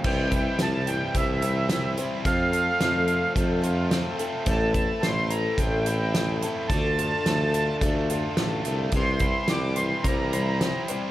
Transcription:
<<
  \new Staff \with { instrumentName = "Accordion" } { \time 4/4 \key c \mixolydian \tempo 4 = 108 g''4 a''8 g''8 e''4. r8 | f''2 r2 | a''4 c'''8 bes''8 g''4. r8 | a''2 r2 |
c'''4 d'''8 c'''8 bes''4. r8 | }
  \new Staff \with { instrumentName = "Twelve-string acoustic guitar" } { \time 4/4 \key c \mixolydian <c e g c' e' c''>4 <g c' e' c''>4 <g c' e' c''>8 <g c' e' c''>8 <g c' e' c''>8 <g c' e' c''>8 | <f a c' f' a'>4 <a c' f' a'>4 <a c' f' a'>8 <c' f' a'>8 <a c' f' a'>8 <c' f' a'>8 | <a, e a c' e' a'>4 <a c' e' a'>4 <a c' e' a'>8 <a c' e' a'>8 <a c' e' a'>8 <a c' e' a'>8 | <d a d' f' a'>4 <a d' f' a'>4 <a d' f' a'>8 <d' f' a'>8 <a d' f' a'>8 <d' f' a'>8 |
<c e g c' e' c''>4 <g c' e' c''>4 <g c' e' c''>8 <g c' e' c''>8 <g c' e' c''>8 <g c' e' c''>8 | }
  \new Staff \with { instrumentName = "Overdriven electric guitar" } { \time 4/4 \key c \mixolydian c8 e'8 g8 e8 g8 e'8 c'8 g8 | f,8 f'8 a8 f8 a8 f'8 c'8 a8 | a,8 e'8 a8 e8 a8 e'8 c'8 a8 | d8 f'8 a8 d8 a8 f'8 d'8 a8 |
c8 e'8 g8 e8 g8 e'8 c'8 g8 | }
  \new Staff \with { instrumentName = "Tuba" } { \clef bass \time 4/4 \key c \mixolydian c,4 c,4 c,2 | f,4 f,4 f,4. r8 | a,,4 a,,4 a,,2 | d,4 d,4 d,4 a,,8 c,8 |
c,4 c,4 c,4. r8 | }
  \new DrumStaff \with { instrumentName = "Drums" } \drummode { \time 4/4 <cymc bd>8 <hh bd>8 <hh sn>8 hh8 <hh bd>8 hh8 <hh sn>8 hh8 | <hh bd>8 hh8 <hh sn>8 hh8 <hh bd>8 hh8 <hh sn>8 hh8 | <hh bd>8 <hh bd>8 <hh sn>8 hh8 <hh bd>8 hh8 <hh sn>8 hh8 | <hh bd>8 hh8 <hh sn>8 hh8 <hh bd>8 hh8 <hh sn>8 hh8 |
<hh bd>8 <hh bd>8 <hh sn>8 hh8 <hh bd>8 hh8 <hh sn>8 hh8 | }
>>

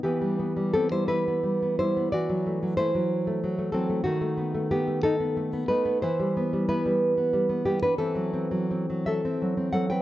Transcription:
\new Staff \with { instrumentName = "Nylon-string guitar" } { \time 6/8 \key e \minor \tempo 4. = 61 << { <b g'>4 <c' a'>16 <e' c''>16 <e' b'>4 <e' c''>8 | <fis' d''>4 <e' c''>4. <c' a'>8 | <a fis'>4 <b g'>8 <dis' a'>4 <dis' b'>8 | <e' c''>4 <e' b'>4. <b g'>16 <d' b'>16 |
<c' a'>4. <a' e''>4 <a' fis''>16 <b' g''>16 | } \\ { e16 g16 b16 g16 b16 g8 b16 g16 b16 g16 b16 | e16 fis16 a16 fis16 a16 fis8 a16 fis16 a16 fis16 a16 | dis16 a16 b16 a8 a8 b16 a16 b16 a16 b16 | e16 g16 b16 g16 b16 g8 b16 g16 b16 g16 b16 |
e16 fis16 c'16 fis16 c'16 fis8 c'16 fis16 c'16 fis16 c'16 | } >> }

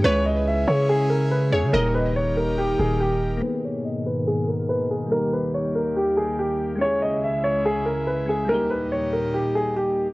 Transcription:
<<
  \new Staff \with { instrumentName = "Synth pluck" } { \time 4/4 \key gis \minor \tempo 4 = 142 b'2 r4. cis''8 | dis''4 r2. | r1 | r1 |
r1 | r1 | }
  \new Staff \with { instrumentName = "Grand piano" } { \time 4/4 \key gis \minor cis''8 dis''8 e''8 cis''8 gis'8 ais'8 b'8 gis'8 | ais'8 b'8 cis''8 ais'8 g'8 gis'8 g'4 | b'8 cis''8 dis''8 b'8 gis'8 ais'8 b'8 gis'8 | ais'8 b'8 cis''8 ais'8 g'8 gis'8 g'4 |
cis''8 dis''8 e''8 cis''8 gis'8 ais'8 b'8 gis'8 | ais'8 b'8 cis''8 ais'8 g'8 gis'8 g'4 | }
  \new Staff \with { instrumentName = "Synth keys" } { \time 4/4 \key gis \minor <gis cis' e' gis'>2.~ <gis cis' e' gis'>8 <gis cis' e' gis'>8 | <g ais dis' g'>1 | <ais b dis' gis'>1 | <g ais dis' g'>1 |
<gis cis' e' gis'>2.~ <gis cis' e' gis'>8 <gis cis' e' gis'>8 | <g ais dis' g'>1 | }
  \new Staff \with { instrumentName = "Analog synth pad" } { \clef bass \time 4/4 \key gis \minor << { <cis e' gis'>1 | <dis g' ais'>1 | <gis, b, ais'>1 | <dis, ais g'>1 |
<cis, gis e'>1 | <dis, g dis'>1 | } \\ { cis'1 | dis'1 | dis1~ | dis1 |
cis1 | ais,1 | } >> }
  \new Staff \with { instrumentName = "808-style bass" } { \clef bass \time 4/4 \key gis \minor cis,4. cis2 e,16 cis16 | dis,,2~ dis,,8 dis,,4. | r1 | r1 |
r1 | r1 | }
>>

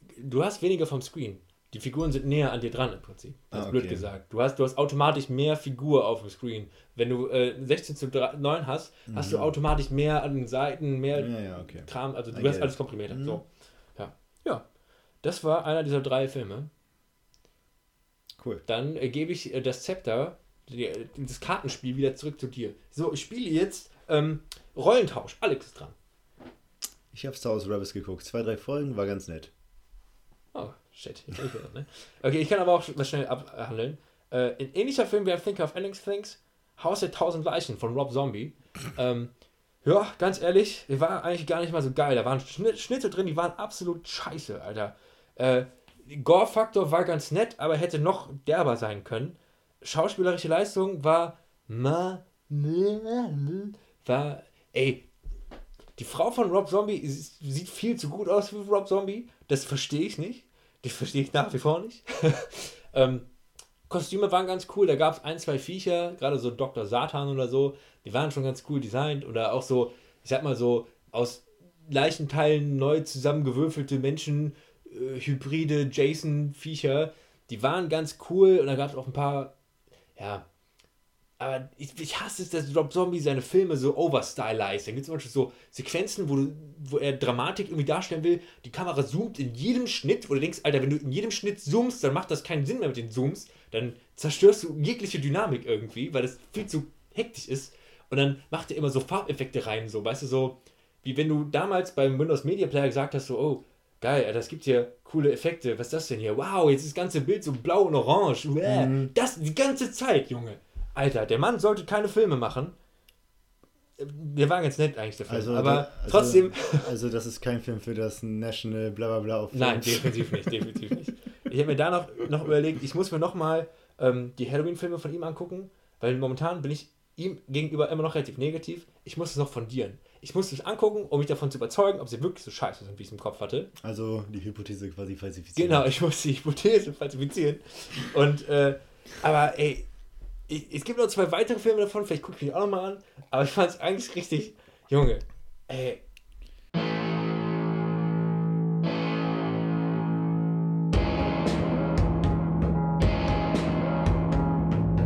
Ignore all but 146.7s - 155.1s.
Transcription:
<<
  \new Staff \with { instrumentName = "Overdriven electric guitar" } { \clef bass \time 4/4 \key a \lydian \tempo 4 = 115 <e a cis'>1 | <e a cis'>1 | <e gis cis'>1 | <e gis cis'>1 | }
  \new Staff \with { instrumentName = "Picked electric bass" } { \clef bass \time 4/4 \key a \lydian r1 | r1 | cis,8 cis8 cis,8 cis8 cis,8 cis8 cis,8 cis8 | cis,8 cis8 cis,8 cis8 cis,8 cis8 cis,8 ais,,8 | }
  \new DrumStaff \with { instrumentName = "Drums" } \drummode { \time 4/4 r4 r4 r4 r4 | r4 r4 r4 r4 | <bd tomfh>8 tomfh8 sn16 tomfh8. <bd tomfh>8 <bd tomfh>8 r16 tomfh8. | <bd tomfh>8 <bd tomfh>8 sn16 tomfh8. <bd tomfh>8 <bd tomfh>8 r16 <tomfh toml>8 toml16 | }
>>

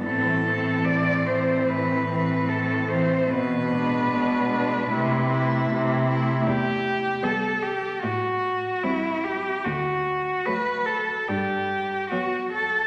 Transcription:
<<
  \new Staff \with { instrumentName = "Cello" } { \time 4/4 \key a \dorian \tempo 4 = 74 a'4 d''8 c''8 b'4 a'8 c''8 | b'2.~ b'8 r8 | g'4 a'8 g'8 fis'4 e'8 g'8 | fis'4 b'8 a'8 g'4 fis'8 a'8 | }
  \new Staff \with { instrumentName = "Cello" } { \time 4/4 \key a \dorian c'8 c'4 c'4 c'4 c'8 | r8 d'4 d'8 e'8 e'4 e'8 | r4 b4 r4 c'4 | r4 a4 r4 b4 | }
  \new Staff \with { instrumentName = "Cello" } { \clef bass \time 4/4 \key a \dorian e8 e4 e4 e4 e8 | r8 gis4 gis8 a8 a4 a8 | r4 g4 r4 g4 | r4 fis4 r4 fis4 | }
  \new Staff \with { instrumentName = "Cello" } { \clef bass \time 4/4 \key a \dorian a,4 a,4 a,4 a,4 | b,4 b,4 c4 c4 | e,4 r4 a,4 r4 | d,4 r4 g,4 r4 | }
>>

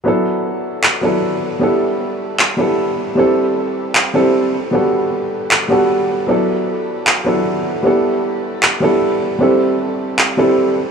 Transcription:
<<
  \new Staff \with { instrumentName = "Grand piano" } { \time 4/4 \key d \major \tempo 4 = 154 <fis b d' e' a'>2~ <fis b d' e' a'>8 <fis b d' e' a'>4. | <g b d' e' a'>2~ <g b d' e' a'>8 <g b d' e' a'>4. | <g c' d' e' a'>2~ <g c' d' e' a'>8 <g c' d' e' a'>4 r8 | <g b d' fis' a'>2~ <g b d' fis' a'>8 <g b d' fis' a'>4. |
<fis b d' e' a'>2~ <fis b d' e' a'>8 <fis b d' e' a'>4. | <g b d' e' a'>2~ <g b d' e' a'>8 <g b d' e' a'>4. | <g c' d' e' a'>2~ <g c' d' e' a'>8 <g c' d' e' a'>4 r8 | }
  \new DrumStaff \with { instrumentName = "Drums" } \drummode { \time 4/4 r4 r4 hc4 r4 | r4 r4 hc4 r4 | r4 r4 hc4 r4 | r4 r4 hc4 r4 |
r4 r4 hc4 r4 | r4 r4 hc4 r4 | r4 r4 hc4 r4 | }
>>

